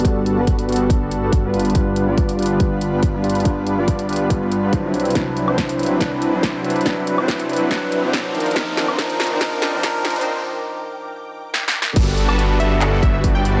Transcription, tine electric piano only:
\new Staff \with { instrumentName = "Tine electric piano" } { \time 4/4 \key g \major \tempo 4 = 141 <g b fis' a'>4. <g b fis' a'>2 r8 | <g d' f' b'>4. <g d' f' b'>2 <g d' f' d''>8 | <g d' f' b'>4. <g d' f' b'>4. <fis d' e' c''>4 | <fis d' e' b'>4. <fis d' e' b'>8 <fis d' e' b'>4. <fis d' e' b'>8 |
<fis d' e' b'>4. <fis d' e' b'>8 <fis d' e' b'>4. <f d' ees' bes'>8 | <f d' ees' bes'>4 <f d' ees' bes'>4 <f d' ees' bes'>4 <f d' ees' bes'>4 | r1 | r1 | }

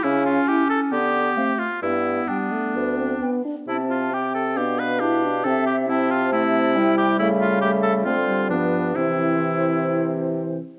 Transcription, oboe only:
\new Staff \with { instrumentName = "Oboe" } { \time 4/4 \key c \major \tempo 4 = 134 e'8 f'8 g'8 a'8 g'4. f'8 | e'4 d'2~ d'8 r8 | e'8 f'8 g'8 a'8 g'8 b'8 g'4 | a'8 g'8 e'8 f'8 e'4. g'8 |
e'8 f'8 g'8 a'8 f'4 d'4 | e'2. r4 | }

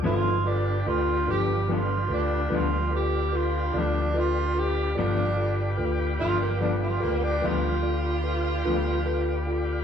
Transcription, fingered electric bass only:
\new Staff \with { instrumentName = "Fingered electric bass" } { \clef bass \time 12/8 \key g \mixolydian \tempo 4. = 49 g,,4 d,8 g,,4 d,8 d,4. d,4. | g,,4 d,8 g,,4 d,8 d,4. d,4. | }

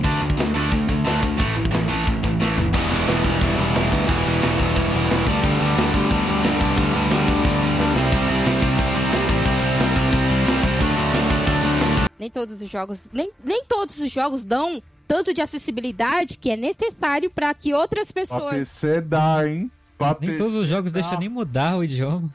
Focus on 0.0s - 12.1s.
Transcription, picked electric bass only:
\new Staff \with { instrumentName = "Picked electric bass" } { \clef bass \time 4/4 \key e \minor \tempo 4 = 179 d,8 d,8 d,8 d,8 d,8 d,8 d,8 d,8 | a,,4 a,,8 a,,8 a,,8 a,,8 a,,8 g,,8 | e,,8 e,,8 e,,8 e,,8 e,,8 e,,8 e,,8 d,8 | e,,8 e,,8 e,,8 e,,8 e,,8 e,,8 e,,8 d,8 |
d,8 d,8 d,8 d,8 d,8 d,8 d,8 c,8 | d,8 d,8 d,8 d,8 d,8 d,8 d,8 c,8 | c,8 c,8 c,8 c,8 c,8 c,8 c,8 a,,8 | c,8 c,8 c,8 c,8 c,8 c,8 c,8 c,8 |
d,8 d,8 d,8 d,8 d,8 d,8 d,8 c,8 | }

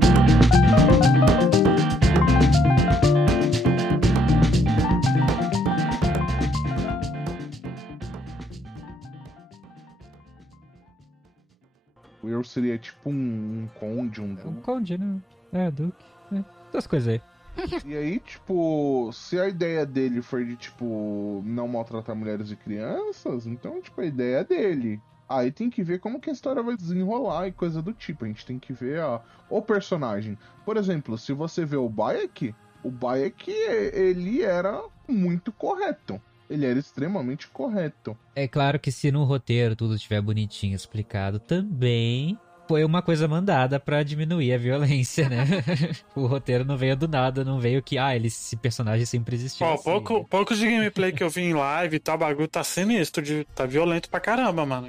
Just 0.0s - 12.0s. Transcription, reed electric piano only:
<<
  \new Staff \with { instrumentName = "Reed electric piano" } { \time 4/4 \key c \dorian \tempo 4 = 120 r4 \tuplet 3/2 { <fis'' g''>8 ees''8 c''8 <fis'' g''>8 ees''8 c''8 } <ees' g'>8 r8 | \tuplet 3/2 { r8 c'''8 g''8 f''8 g''8 f''8 } <f' d''>2~ | <f' d''>4 \tuplet 3/2 { r4 <a'' bes''>8 g''8 bes''8 f''8 bes''8 g''8 bes''8 } | \tuplet 3/2 { f''8 c'''8 g''8 c'''8 f''8 <e'' f''>8~ } <e'' f''>8 r4. |
r4 \tuplet 3/2 { r4 <a'' bes''>8 g''8 bes''8 f''8 bes''8 g''8 bes''8 } | \tuplet 3/2 { f''8 c'''8 g''8 c'''8 f''8 <aes'' a''>8~ } <aes'' a''>8 r4. | }
  \new Staff \with { instrumentName = "Reed electric piano" } { \time 4/4 \key c \dorian r4. <ees bes d'>2~ <ees bes d'>8 | r8 <f a c'>8 r4. <f a c'>8 r4 | r8 <ees bes d'>2.~ <ees bes d'>8 | r4. <f a c'>2~ <f a c'>8 |
r4. <ees bes d'>2~ <ees bes d'>8 | r8 <f a c'>4. <f a c'>8 r4. | }
>>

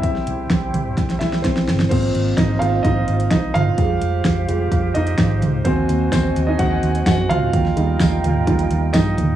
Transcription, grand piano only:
\new Staff \with { instrumentName = "Grand piano" } { \time 4/4 \key aes \major \tempo 4 = 128 << { <e' e''>2~ <e' e''>8 <e' e''>8 <c' c''>4 | c''4 <ees' ees''>8 f''8 <ees' ees''>4 <ees' ees''>8 <f' f''>8~ | <f' f''>2~ <f' f''>8 <ees' ees''>4. | c''4 <c' c''>8. <ees' ees''>16 <ges' ges''>4 <ges' ges''>8 <f' f''>8~ |
<f' f''>2. <ees' ees''>4 | } \\ { <g c' e'>8 r2. r8 | <bes c' f'>4. <bes c' f'>8 r2 | <g aes f'>8 r4 <g aes f'>8 r2 | <bes c' ges'>4. r2 r8 |
r8 <g ees' f'>4. <g ees' f'>8 r4. | } >> }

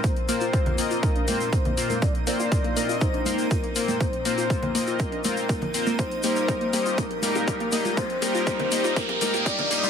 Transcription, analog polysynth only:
\new Staff \with { instrumentName = "Analog polysynth" } { \time 4/4 \key ees \lydian \tempo 4 = 121 r8 <bes c' f' bes' c''>4 <bes c' f' bes' ees''>4 <bes c' f' bes' c''>8 r8 <bes c' f' bes' c''>8 | r8 <bes c' f' bes' c''>4 <bes c' f' bes' ees''>4 <bes c' f' bes' c''>8 r8 <bes c' f' bes' c''>8 | r8 <bes c' f' bes' c''>4 <bes c' f' bes' ees''>4 <bes c' f' bes' c''>8 r8 <bes c' f' bes' c''>8 | r8 <g bes ees' g' bes'>4 <g bes ees' g' ees''>8 r8 <g bes ees' g' bes'>4 <g bes ees' g' ees''>8 |
r8 <g bes ees' g' bes'>4 <g bes ees' g' ees''>8 r8 <g bes ees' g' bes'>4 <g bes ees' g' ees''>8 | }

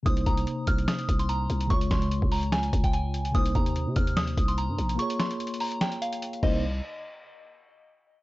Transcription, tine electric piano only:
\new Staff \with { instrumentName = "Tine electric piano" } { \time 4/4 \key c \phrygian \tempo 4 = 146 <c bes ees' c''>1 | <des aes f' des''>1 | <c bes ees' c''>1 | <bes f' aes' des''>2.~ <bes f' aes' des''>8 <c bes ees' c''>8 |
r1 | }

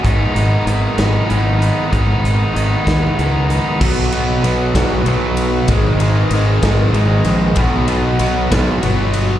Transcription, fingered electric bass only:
\new Staff \with { instrumentName = "Fingered electric bass" } { \clef bass \time 6/8 \key aes \dorian \tempo 4. = 64 aes,,8 aes,,8 aes,,8 aes,,8 aes,,4 | aes,,8 aes,,8 aes,,8 ees,8 des,4 | b,,4 b,,8 b,,8 b,,4 | aes,,4 aes,,8 aes,,8 aes,,8 bes,,8 |
b,,4 b,,8 b,,8 g,,4 | }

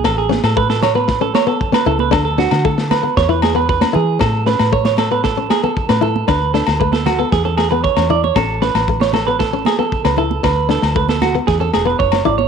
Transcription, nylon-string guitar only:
\new Staff \with { instrumentName = "Nylon-string guitar" } { \time 4/4 \key a \major \tempo 4 = 116 r8 cis'8 a8 r16 b8 cis'8 b8 cis'16 e'8 | d'8 d'8 a8 r16 b8 e'8 b8 cis'16 e'8 | cis'8 cis'8 a8 r16 b8 cis'8 b8 cis'16 e'8 | d'8 d'8 a8 r16 b8 cis'8 b8 cis'16 e'8 |
cis'8 cis'8 a8 r16 b8 cis'8 b8 cis'16 e'8 | d'8 d'8 a8 r16 b8 cis'8 b8 cis'16 e'8 | }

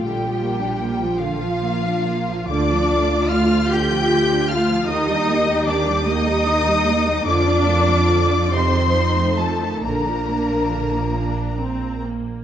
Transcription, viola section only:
\new Staff \with { instrumentName = "Viola section" } { \clef bass \time 6/8 \key bes \major \tempo 4. = 48 << { f'2. | f'2. | g'2. | f'4. ees'4. |
d'4. d'8 c'8 bes8 | } \\ { d16 f16 bes16 d'16 bes16 f16 d16 f16 bes16 d'16 bes16 f16 | d16 f16 a16 d'16 a16 f16 d16 f16 a16 d'16 a16 f16 | ees16 g16 bes16 g16 ees16 g16 bes16 g16 ees16 g16 bes16 g16 | d16 f16 bes16 f16 d16 f16 c16 ees16 f16 a16 f16 ees16 |
d16 f16 bes16 f16 d16 f16 r4. | } >> }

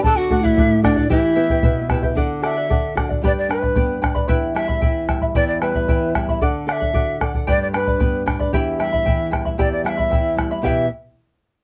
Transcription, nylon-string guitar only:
\new Staff \with { instrumentName = "Nylon-string guitar" } { \clef bass \time 2/4 \key e \minor \tempo 4 = 113 d8 <a d' fis'>8 a,8 <a d' fis'>8 | e8 <b e' g'>8 b,8 <b e' g'>8 | d8 fis'8 d'8 fis'8 | g,8 d'8 b8 d'8 |
e,8 g8 e8 g8 | e,8 g8 e8 g8 | d8 a'8 fis'8 a'8 | g,8 d'8 b8 d'8 |
e,8 g8 e8 g8 | e,8 g8 e8 g8 | <e, b, e b g' b'>8 r4. | }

